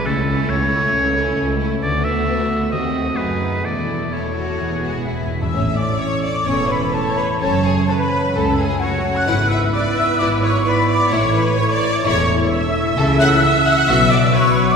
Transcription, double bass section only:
\new Staff \with { instrumentName = "Double bass section" } { \clef bass \time 4/4 \key a \major \tempo 4 = 130 cis,4 cis,4 cis,4 cis,4 | d,2 dis,4 fis,,4 | e,,2 e,,4. r8 | a,,4 r4 e,,4 r4 |
fis,,4 r4 cis,4 r4 | gis,,4 r4 gis,,4 r4 | a,,4 r4 e,,4 r4 | \key a \mixolydian cis,4 r4 b,,4 r4 | }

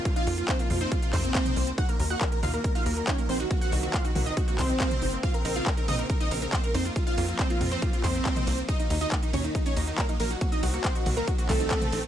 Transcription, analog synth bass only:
\new Staff \with { instrumentName = "Analog synth bass" } { \clef bass \time 4/4 \key ees \dorian \tempo 4 = 139 r8 f,8 r8 f,8 r8 f,8 r8 c,8 | r8 ees,8 r8 ees,8 r8 ees,8 r8 bes,,8 | r8 c,8 r8 c,8 r8 c,8 r8 ges,,8 | r8 bes,,8 r8 bes,,8 r8 bes,,8 r8 f,8 |
r8 f,8 r8 f,8 r8 f,8 r8 c,8 | r8 ees,8 r8 ees,8 r8 ees,8 r8 bes,,8 | r8 c,8 r8 c,8 r8 c,8 r8 bes,,8 | }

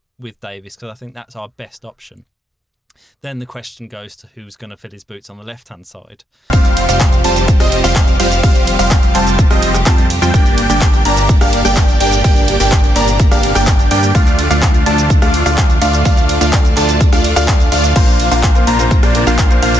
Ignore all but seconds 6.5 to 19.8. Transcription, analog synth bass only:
\new Staff \with { instrumentName = "Analog synth bass" } { \clef bass \time 4/4 \key g \minor \tempo 4 = 126 f,,8. f,,8. f,,8. f,,8 f,,8. f,,8 | f,,8. f,,8. f,,8. f,,8. f,8. f,16 | g,,8. g,,8. g,,8. g,,8 g,,8. g,,8 | g,,8. g,,8. g,,8. g,,8 g,,8. g,8 |
d,8. d,8. d,8. d,8 d,8. d,8 | d,8. d,8. d,8. d,8 d,8. d,8 | bes,,8. bes,,8. bes,,8. bes,,8 bes,,8. bes,,8 | }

